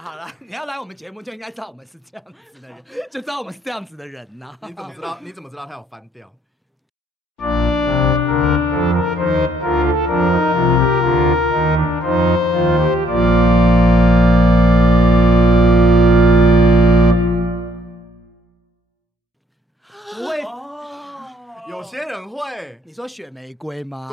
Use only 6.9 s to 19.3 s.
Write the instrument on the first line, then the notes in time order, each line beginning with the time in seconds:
pipe organ
7.41 A#1 A#2 D4 D5
7.84 C2 C3
8.28 D2 D3 A#4
8.71 F2 F3 A4
8.94 A#4
9.17 D#2 D#3 D#4 C5
9.62 D2 D3 F4 A#4
9.85 A4
10.07 F2 F3 D4 A#4
10.31 D#4
10.54 C2 C3 F4
10.79 G4
11.02 D2 D3 F4
11.52 D#2 D#3 D#4
11.76 D4
12.02 F2 F3 D#4 C5
12.53 D#2 D#3 F4
12.80 G4
13.07 A#1 A#2 F3 A#3 F4 D5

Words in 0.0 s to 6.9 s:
好了，你要来我们节目就应该知道我们是这样子的人，就知道我们是这样子的人呐、你怎么知道？你怎么知道他有翻掉？